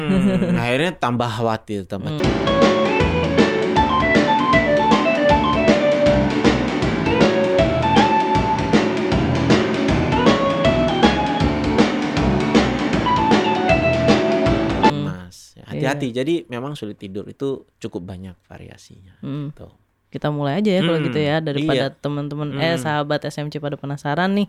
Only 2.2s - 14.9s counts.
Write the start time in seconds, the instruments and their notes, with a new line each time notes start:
2.23 upright bass A1, steel-string acoustic guitar A2 E3 G3 C#4 E4, clean electric guitar A2 E3, kick, ride
2.47 clean electric guitar A2 E3 C#5, steel-string acoustic guitar G3 C#4 E4, kick, ride
2.61 steel-string acoustic guitar A2 E3 G3 C#4 E4, clean electric guitar A2 F#3, snare, ride
2.85 clean electric guitar A2 F#3 A4, steel-string acoustic guitar G3 C#4 E4, muted upright bass stroke, snare, ride
3.00 upright bass E2, clean electric guitar A2 E3 B4, steel-string acoustic guitar E3 G3 C#4 E4, kick, ride
3.23 clean electric guitar A2 E3 C#5, steel-string acoustic guitar G3 C#4 E4, ride
3.38 steel-string acoustic guitar A2 E3 G3 C#4 E4, clean electric guitar A2 F#3 A4, snare, ride
3.61 clean electric guitar A2 F#3, steel-string acoustic guitar G3 C#4 E4, muted upright bass stroke, ride
3.76 upright bass D2, steel-string acoustic guitar D3 A3 C4 F#4, clean electric guitar D3 A3 A5, kick, ride
3.89 clean electric guitar C6
4.00 clean electric guitar D3 A3 E5, steel-string acoustic guitar A3 C4 F#4, kick, ride
4.15 clean electric guitar D3 B3 D5, steel-string acoustic guitar D3 A3 C4 F#4, snare, ride
4.28 clean electric guitar A5
4.38 clean electric guitar D3 B3 C6, steel-string acoustic guitar A3 C4 F#4, muted upright bass stroke, ride
4.53 upright bass A1, steel-string acoustic guitar D3 A3 C4 F#4, clean electric guitar D3 A3 E5, kick, snare, ride
4.66 clean electric guitar D5
4.77 clean electric guitar D3 A3 A5, steel-string acoustic guitar A3 C4 F#4, ride
4.91 steel-string acoustic guitar D3 A3 C4 F#4, clean electric guitar D3 B3 C6, snare, ride
5.05 clean electric guitar E5
5.14 clean electric guitar D3 B3 D5, steel-string acoustic guitar A3 C4 F#4, muted upright bass stroke, ride
5.29 upright bass D2, steel-string acoustic guitar D3 A3 C4 F#4, clean electric guitar D3 A3 A5, kick, ride
5.44 clean electric guitar C6
5.53 clean electric guitar D3 A3 E5, steel-string acoustic guitar A3 C4 F#4, kick, ride
5.67 steel-string acoustic guitar D3 A3 C4 F#4, clean electric guitar D3 B3 D5, snare, ride
5.81 clean electric guitar D5
5.91 clean electric guitar D3 B3, steel-string acoustic guitar A3 C4 F#4, muted upright bass stroke, snare, ride
6.06 upright bass C2, steel-string acoustic guitar D3 A3 C4 F#4, clean electric guitar D3 A3, kick, snare, ride
6.29 clean electric guitar D3 A3, steel-string acoustic guitar A3 C4 F#4, muted upright bass stroke, snare, ride
6.43 upright bass B1, steel-string acoustic guitar D3 A3 C4 F#4, clean electric guitar D3 B3, snare, ride
6.68 clean electric guitar D3 B3, steel-string acoustic guitar A3 C4 F#4, muted upright bass stroke, snare, ride
6.82 upright bass A1, clean electric guitar A2 E3, steel-string acoustic guitar A2 E3 G3 C#4 E4, kick, ride
7.06 clean electric guitar A2 E3 B4, steel-string acoustic guitar G3 C#4 E4, kick, ride
7.20 steel-string acoustic guitar A2 E3 G3 C#4 E4, clean electric guitar A2 F#3 C#5, snare, ride
7.43 clean electric guitar A2 F#3, steel-string acoustic guitar G3 C#4 E4, muted upright bass stroke, ride
7.58 upright bass E1, clean electric guitar A2 E3 E5, steel-string acoustic guitar E3 G3 C#4 E4, kick, snare, ride
7.82 clean electric guitar A2 E3 A5, steel-string acoustic guitar G3 C#4 E4, ride
7.96 steel-string acoustic guitar A2 E3 G3 C#4 E4, clean electric guitar A2 F#3 A5, snare, ride
8.20 clean electric guitar A2 F#3, steel-string acoustic guitar C#4 E4, muted upright bass stroke, ride
8.24 steel-string acoustic guitar G3
8.35 upright bass A1, steel-string acoustic guitar A2 E3 G3 C#4 E4, clean electric guitar A2 E3, kick, ride
8.58 clean electric guitar A2 E3, steel-string acoustic guitar G3 C#4 E4, kick, ride
8.73 steel-string acoustic guitar A2 E3 G3 C#4 E4, clean electric guitar A2 F#3, snare, ride
8.97 clean electric guitar A2 F#3, steel-string acoustic guitar G3 C#4 E4, muted upright bass stroke, ride
9.11 upright bass E1, clean electric guitar A2 E3, steel-string acoustic guitar E3 G3 C#4 E4, kick, ride
9.35 clean electric guitar A2 E3, steel-string acoustic guitar G3 C#4 E4, snare, ride
9.49 steel-string acoustic guitar A2 E3 G3 C#4 E4, clean electric guitar A2 F#3, snare, ride
9.73 clean electric guitar A2 F#3, steel-string acoustic guitar G3 C#4 E4, muted upright bass stroke, snare, ride
9.88 upright bass E1, steel-string acoustic guitar E2 B2 E3 G#3 D4 E4, clean electric guitar E2 B2, kick, ride
10.11 clean electric guitar E2 B2 B4, steel-string acoustic guitar E3 G#3 D4 E4, kick, ride
10.26 upright bass A1, steel-string acoustic guitar E2 B2 E3 G#3 D4 E4, clean electric guitar E2 C#3 C#5, snare, ride
10.49 clean electric guitar E2 C#3, steel-string acoustic guitar E3 G#3 D4 E4, muted upright bass stroke, ride
10.64 upright bass B1, clean electric guitar E2 B2 E5, steel-string acoustic guitar E3 G#3 D4 E4, kick, snare, ride
10.88 clean electric guitar E2 B2 G5, steel-string acoustic guitar E3 G#3 D4 E4, muted upright bass stroke, ride
11.02 upright bass C#2, steel-string acoustic guitar E2 B2 E3 G#3 D4 E4, clean electric guitar E2 C#3 G#5, snare, ride
11.26 clean electric guitar E2 C#3, steel-string acoustic guitar E3 G#3 D4 E4, ride
11.40 upright bass D2, steel-string acoustic guitar D3 A3 C4 F#4, clean electric guitar D3 A3, kick, ride
11.64 clean electric guitar D3 A3, steel-string acoustic guitar A3 C4 F#4, kick, ride
11.78 steel-string acoustic guitar D3 A3 C4 F#4, clean electric guitar D3 B3, snare, ride
12.02 clean electric guitar D3 B3, steel-string acoustic guitar A3 C4 F#4, muted upright bass stroke, snare, ride
12.17 upright bass C2, steel-string acoustic guitar D3 A3 C4 F#4, clean electric guitar D3 A3, kick, ride
12.40 clean electric guitar D3 A3, steel-string acoustic guitar C4 F#4, ride
12.44 steel-string acoustic guitar A3
12.55 upright bass B1, steel-string acoustic guitar D3 A3 C4 F#4, clean electric guitar D3 B3, snare, ride
12.78 clean electric guitar D3 B3, steel-string acoustic guitar A3 C4 F#4, muted upright bass stroke, snare, ride
12.93 upright bass A1, steel-string acoustic guitar A2 E3 G3 C#4 E4, clean electric guitar A2 E3, kick, ride
13.06 clean electric guitar B5
13.16 clean electric guitar A2 E3 A5, steel-string acoustic guitar C#4 E4, kick, ride
13.20 steel-string acoustic guitar G3
13.31 steel-string acoustic guitar A2 E3 G3 C#4 E4, clean electric guitar A2 F#3 F#5, snare, ride
13.44 clean electric guitar A5
13.55 clean electric guitar A2 F#3 F#5, steel-string acoustic guitar G3 C#4 E4, muted upright bass stroke, ride
13.69 upright bass E1, clean electric guitar A2 E3 E5, steel-string acoustic guitar E3 G3 C#4 E4, kick, ride
13.82 clean electric guitar E5
13.93 clean electric guitar A2 E3, steel-string acoustic guitar G3 C#4 E4, snare, ride
14.08 steel-string acoustic guitar A2 E3 G3 C#4 E4, clean electric guitar A2 F#3, snare, ride
14.31 clean electric guitar A2 F#3, steel-string acoustic guitar G3 C#4 E4, muted upright bass stroke, ride
14.45 upright bass A1, steel-string acoustic guitar A2 E3 G3 C#4 E4, clean electric guitar A2 E3, kick, ride
14.69 clean electric guitar A2 E3, steel-string acoustic guitar G3 C#4 E4, kick, ride
14.83 steel-string acoustic guitar A2 E3 G3 C#4 E4, clean electric guitar A2 F#3 A5, snare, ride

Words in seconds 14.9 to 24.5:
cemas Ya, hati-hati jadi memang sulit tidur itu cukup banyak variasinya Hmm. Tuh. Kita mulai aja ya kalau Hmm, gitu ya daripada iya. teman-teman eh Hmm. sahabat SMC pada penasaran nih.